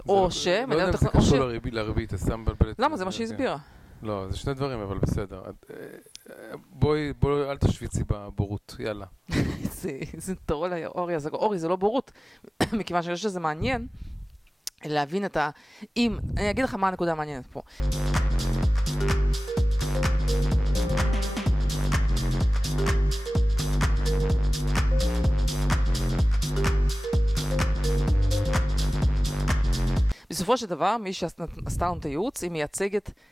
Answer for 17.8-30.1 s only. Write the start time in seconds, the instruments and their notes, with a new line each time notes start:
Already playing: wobble bass G1
17.82 shekere
17.92 wobble bass G1, open hi-hat, shekere
18.06 closed hi-hat, shekere
18.15 kick, clap, closed hi-hat, shekere
18.30 wobble bass F1, shekere
18.39 open hi-hat, shekere
18.53 closed hi-hat, shekere
18.63 kick, closed hi-hat, shekere
18.77 clap, shekere
18.86 wobble bass G1, open hi-hat, shekere
18.93 closed hi-hat
19.00 marimba G4, closed hi-hat, shekere
19.10 kick, clap, closed hi-hat, shekere
19.34 open hi-hat, shekere
19.48 marimba A#4, closed hi-hat, shekere
19.57 kick, closed hi-hat, shekere
19.71 closed hi-hat, shekere
19.81 wobble bass G1, clap, open hi-hat, shekere
19.95 marimba C5, closed hi-hat, shekere
20.04 kick, clap, closed hi-hat, shekere
20.19 wobble bass G1, shekere
20.28 marimba A#4, open hi-hat, shekere
20.42 closed hi-hat, shekere
20.51 wobble bass G1, kick, closed hi-hat, swell, shekere
20.66 shekere
20.75 wobble bass A#1, marimba C5, open hi-hat, shekere
20.82 closed hi-hat
20.89 wobble bass G1, marimba C5, closed hi-hat, shekere
20.98 kick, snare, clap, closed hi-hat, shekere
21.13 snare
21.22 open hi-hat, shekere
21.37 snare, closed hi-hat, shekere
21.46 wobble bass G1, kick, closed hi-hat, shekere
21.60 shekere
21.70 wobble bass G1, open hi-hat, shekere
21.84 closed hi-hat, shekere
21.93 kick, clap, closed hi-hat, shekere
22.08 wobble bass F1, shekere
22.17 open hi-hat, shekere
22.31 closed hi-hat, shekere
22.40 kick, closed hi-hat, shekere
22.55 clap, shekere
22.64 wobble bass G1, open hi-hat, shekere
22.71 closed hi-hat
22.78 marimba G4, closed hi-hat, shekere
22.88 kick, clap, closed hi-hat, shekere
23.11 open hi-hat, shekere
23.26 marimba A#4, closed hi-hat, shekere
23.35 kick, closed hi-hat, shekere
23.50 shekere
23.59 wobble bass G1, clap, open hi-hat, shekere
23.73 closed hi-hat, shekere
23.82 kick, clap, closed hi-hat, shekere
23.96 wobble bass G1, shekere
24.06 marimba A#4, open hi-hat, shekere
24.20 marimba A#4, closed hi-hat, shekere
24.30 wobble bass G1, kick, closed hi-hat, shekere
24.43 shekere
24.53 wobble bass G1, open hi-hat, shekere
24.60 closed hi-hat
24.67 closed hi-hat, shekere
24.77 kick, clap, closed hi-hat, shekere
24.91 marimba C5
25.00 wobble bass A#1, marimba C5, open hi-hat, shekere
25.15 marimba C5, closed hi-hat, shekere
25.24 wobble bass G1, kick, closed hi-hat, shekere
25.38 shekere
25.48 wobble bass G1, open hi-hat, shekere
25.62 closed hi-hat, shekere
25.71 kick, clap, closed hi-hat, shekere
25.86 wobble bass F1, shekere
25.95 open hi-hat, shekere
26.09 closed hi-hat, shekere
26.19 kick, closed hi-hat, shekere
26.33 clap, shekere
26.42 wobble bass G1, open hi-hat, shekere
26.49 closed hi-hat
26.56 marimba G4, closed hi-hat, shekere
26.66 kick, clap, closed hi-hat, shekere
26.89 open hi-hat, shekere
27.04 marimba A#4, closed hi-hat, shekere
27.13 kick, closed hi-hat, shekere
27.28 shekere
27.37 wobble bass G1, clap, open hi-hat, shekere
27.51 marimba C5, closed hi-hat, shekere
27.60 kick, clap, closed hi-hat, shekere
27.75 wobble bass G1, shekere
27.84 marimba A#4, open hi-hat, shekere
27.98 closed hi-hat, shekere
28.08 wobble bass G2, kick, closed hi-hat, shekere
28.22 shekere
28.31 marimba C5, open hi-hat, shekere
28.38 closed hi-hat
28.45 wobble bass G1, marimba C5, closed hi-hat, shekere
28.55 wobble bass G1, kick, clap, closed hi-hat, shekere
28.69 shekere
28.78 open hi-hat, shekere
28.93 wobble bass G1, closed hi-hat, shekere
29.02 wobble bass G1, kick, closed hi-hat, shekere
29.16 shekere
29.25 wobble bass G1, open hi-hat, shekere
29.40 closed hi-hat, shekere
29.49 kick, clap, closed hi-hat, shekere
29.63 wobble bass F1, shekere
29.73 open hi-hat, shekere
29.87 closed hi-hat, shekere
29.96 kick, closed hi-hat, shekere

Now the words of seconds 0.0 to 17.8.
או שמניות לא יודע אם זה טכנולוגיה... קשור לריבית, לריבית, אתה סתם מבלבל למה? זה מה שהיא הסבירה. לא, זה שני דברים, אבל בסדר. אה, אה, בואי, בואי, אל תשוויצי בבורות, יאללה. זה, זה תורו לאורי הזה. אורי, זה לא בורות, מכיוון שאני חושבת שזה מעניין להבין את ה... אם... אני אגיד לך מה הנקודה המעניינת פה.